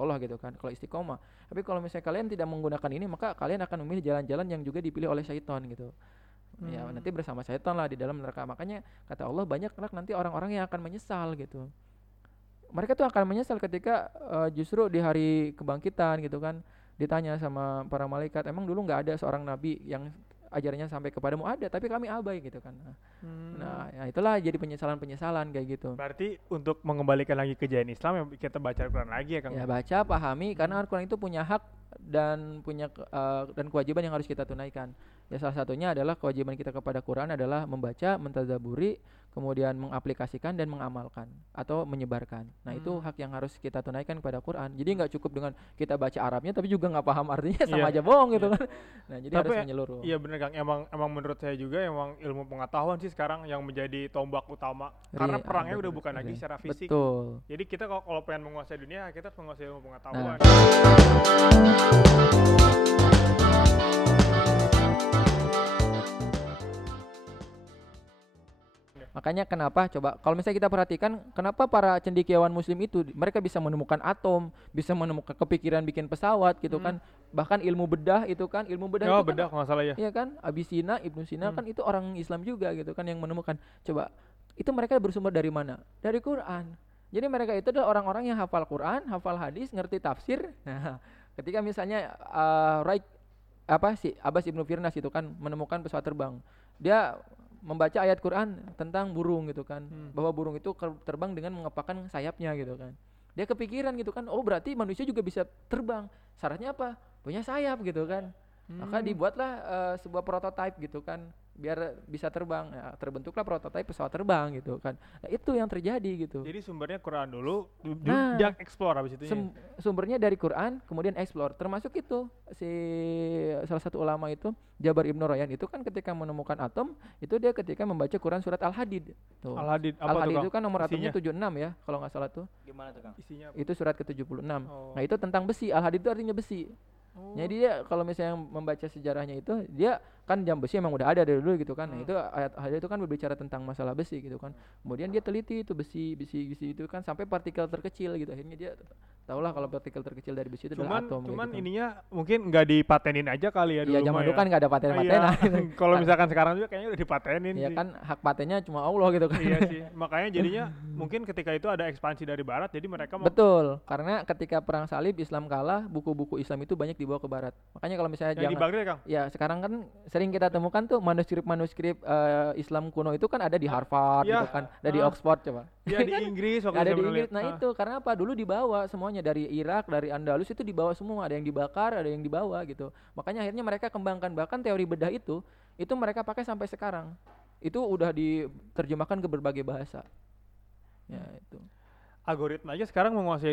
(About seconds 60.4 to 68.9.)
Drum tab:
CC |x---------------|----------------|----------------|----------------|
HH |-xxx--xxx-xx--xx|xxxx-xxxx-xx--xx|x-xx-xxxx-xx--xx|xxxx-xxxxxxx----|
CP |----x-------x---|----x-------x---|----x-------x---|----x-------x-xx|
SD |----o-------o---|----o-------o---|----o-------o---|----o-----------|
BD |o---o---o---o---|o---o---o---o---|o---o---o---o---|o---o---o---o---|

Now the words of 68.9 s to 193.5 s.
ya. Nah, makanya kenapa coba kalau misalnya kita perhatikan kenapa para cendekiawan muslim itu mereka bisa menemukan atom, bisa menemukan kepikiran bikin pesawat gitu kan. Bahkan ilmu bedah itu kan, ilmu bedah. Oh itu bedah kalau nggak salah ya. kan Iya kan? Abisina, Ibnu Sina Hmm. kan itu orang Islam juga gitu kan yang menemukan. Coba itu mereka bersumber dari mana? Dari Quran. Jadi mereka itu adalah orang-orang yang hafal Quran, hafal hadis, ngerti tafsir. Nah, ketika misalnya uh, Raik apa sih Abbas Ibnu Firnas itu kan menemukan pesawat terbang. Dia membaca ayat Quran tentang burung gitu kan. Hmm. Bahwa burung itu terbang dengan mengepakkan sayapnya gitu kan. Dia kepikiran gitu kan, oh berarti manusia juga bisa terbang. Syaratnya apa? Punya sayap gitu kan. Maka Hmm. dibuatlah eh, sebuah prototipe gitu kan, biar bisa terbang. Ya, terbentuklah prototipe pesawat terbang gitu kan. Nah, itu yang terjadi gitu. Jadi sumbernya Quran dulu, du- du- Nah. dia explore habis itu. Sem- sumbernya dari Quran, kemudian explore. Termasuk itu si salah satu ulama itu Jabar Ibnu Rayyan itu kan ketika menemukan atom, itu dia ketika membaca Quran surat Al-Hadid. Tuh. Al-Hadid apa tuh, Al-Hadid itu kan nomor atomnya Isinya? 76 ya, kalau nggak salah tuh. Gimana tuh Kang? Isinya apa? Itu surat ke-76. Oh. Nah, itu tentang besi. Al-Hadid itu artinya besi. Oh. Jadi dia kalau misalnya membaca sejarahnya itu dia kan jam besi emang udah ada dari dulu gitu kan. Nah, itu ayat ayat itu kan berbicara tentang masalah besi gitu kan. Kemudian dia teliti itu besi besi besi itu kan sampai partikel terkecil gitu. Akhirnya dia Tau lah kalau partikel terkecil dari besi itu cuman adalah atom. kayak cuman gitu. ininya mungkin nggak dipatenin aja kali ya dulu Iya zaman dulu ya. kan nggak ada Ah, paten-patenan. iya. kalau misalkan sekarang juga kayaknya udah dipatenin Iya kan hak patennya cuma Allah gitu kan. iya sih makanya jadinya mungkin ketika itu ada ekspansi dari barat jadi mereka mau Betul, karena ketika perang salib Islam kalah, buku-buku Islam itu banyak dibawa ke barat. Makanya kalau misalnya yang di jangan Baghdad ya, Kang Ya sekarang kan sering kita temukan tuh manuskrip-manuskrip eh, Islam kuno itu kan ada di Harvard Iya. gitu kan, ada di Ah. Oxford coba. Iya di Inggris waktu ada di Inggris. Nah Ah. itu karena apa? Dulu dibawa semuanya dari Irak, dari Andalus itu dibawa semua. Ada yang dibakar, ada yang dibawa gitu. Makanya akhirnya mereka kembangkan bahkan teori bedah itu, itu mereka pakai sampai sekarang. Itu udah diterjemahkan ke berbagai bahasa. Ya itu. algoritma aja sekarang menguasai